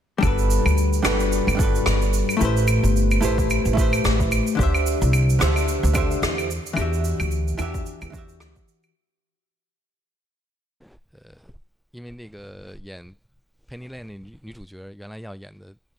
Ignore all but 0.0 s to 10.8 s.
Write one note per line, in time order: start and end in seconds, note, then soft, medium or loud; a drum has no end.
0.18 1.00 G3 medium
0.18 1.01 D4 medium
0.22 0.57 G1 medium
0.22 1.02 F#4 medium
0.22 1.03 A4 medium
0.22 kick loud
0.22 cabasa medium
0.22 claves medium
0.27 1.04 B4 loud
0.38 cabasa soft
0.51 cabasa medium
0.65 0.98 D2 medium
0.65 cabasa soft
0.65 claves medium
0.78 cabasa medium
0.93 cabasa soft
1.02 1.39 G1 medium
1.02 1.54 G3 medium
1.02 1.56 D4 medium
1.02 1.56 F#4 medium
1.02 1.57 A4 medium
1.02 cross-stick medium
1.02 cabasa medium
1.02 claves medium
1.06 1.57 B4 medium
1.20 cabasa soft
1.32 cabasa medium
1.47 1.80 G1 medium
1.47 cabasa soft
1.47 claves medium
1.55 2.36 G3 medium
1.55 2.37 D4 medium
1.55 2.38 F#4 medium
1.59 2.39 A4 medium
1.59 2.40 B4 loud
1.59 kick loud
1.59 cabasa medium
1.75 cabasa soft
1.86 2.21 G1 medium
1.86 cross-stick medium
1.86 cabasa medium
1.86 claves medium
2.02 cabasa soft
2.13 cabasa medium
2.29 cabasa soft
2.29 claves medium
2.37 3.18 A3 medium
2.37 3.19 E4 medium
2.41 2.75 A1 medium
2.41 3.20 G4 medium
2.41 3.21 B4 medium
2.41 cabasa medium
2.45 3.22 C5 loud
2.57 cabasa soft
2.68 cabasa medium
2.68 claves medium
2.83 3.16 G1 medium
2.83 cabasa medium
2.96 cabasa medium
3.11 cabasa soft
3.11 claves medium
3.21 3.57 A1 medium
3.21 3.72 A3 medium
3.21 3.74 E4 medium
3.21 3.74 G4 medium
3.21 3.75 B4 medium
3.21 cabasa medium
3.25 3.75 C5 loud
3.38 kick medium
3.38 cabasa soft
3.50 cabasa medium
3.50 claves medium
3.65 3.98 A1 medium
3.65 cabasa soft
3.73 4.54 A3 medium
3.73 4.55 E4 medium
3.73 4.56 G4 medium
3.73 kick medium
3.78 4.57 B4 medium
3.78 4.58 C5 loud
3.78 cabasa medium
3.93 cabasa soft
3.93 claves medium
4.04 4.39 A1 medium
4.04 cross-stick medium
4.04 cabasa medium
4.20 kick medium
4.20 cabasa soft
4.32 cabasa medium
4.32 claves medium
4.47 cabasa soft
4.55 4.93 D2 medium
4.55 5.36 D3 medium
4.55 5.37 D4 medium
4.55 5.38 G4 medium
4.55 kick loud
4.60 5.39 C5 medium
4.60 5.40 E5 loud
4.60 cabasa medium
4.75 cabasa soft
4.75 claves medium
4.86 cabasa medium
5.02 5.34 C2 loud
5.02 cabasa soft
5.13 cabasa medium
5.13 claves medium
5.30 cabasa soft
5.39 5.75 D2 medium
5.39 5.92 D3 medium
5.39 5.92 D4 medium
5.39 5.93 G4 medium
5.39 5.93 C5 medium
5.39 cross-stick medium
5.39 cabasa medium
5.43 5.94 E5 loud
5.56 cabasa soft
5.56 claves medium
5.68 cabasa medium
5.83 6.16 D2 loud
5.83 cabasa soft
5.93 6.48 D3 medium
5.93 6.48 D4 medium
5.93 6.48 G4 medium
5.93 6.49 C5 medium
5.93 6.49 E5 loud
5.93 kick medium
5.93 cabasa medium
5.93 claves medium
6.11 cabasa soft
6.22 6.57 E2 medium
6.22 cross-stick medium
6.22 cabasa medium
6.38 cabasa soft
6.38 claves medium
6.51 cabasa medium
6.66 cabasa medium
6.73 7.11 E2 medium
6.73 7.54 E3 loud
6.73 7.55 D4 medium
6.73 7.56 F#4 medium
6.73 cabasa medium
6.73 claves medium
6.79 7.57 G4 medium
6.79 7.58 E5 loud
6.93 cabasa soft
7.05 cabasa loud
7.20 7.53 D2 medium
7.20 cabasa medium
7.20 claves medium
7.31 cabasa medium
7.48 cabasa soft
7.57 7.93 E2 medium
7.57 8.09 E3 medium
7.57 8.10 D4 medium
7.57 8.11 F#4 medium
7.57 8.11 G4 medium
7.57 8.12 E5 loud
7.57 cabasa medium
7.57 claves medium
7.74 kick medium
7.74 cabasa soft
7.86 cabasa medium
8.02 8.40 E2 medium
8.02 cabasa soft
8.02 claves medium
8.10 8.91 E3 medium
8.10 8.92 D4 medium
8.10 kick loud
8.10 cabasa medium
8.14 8.93 F#4 medium
8.14 8.94 G4 medium
8.18 8.95 E5 loud
8.29 cabasa soft
8.40 8.51 D2 medium
8.40 cross-stick medium
8.40 cabasa medium
8.40 claves medium
8.56 kick medium
8.56 cabasa soft
8.68 cabasa medium
8.83 cabasa soft
8.83 claves medium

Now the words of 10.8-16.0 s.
呃，因为那个演 Penny Lane 那女女主角原来要演的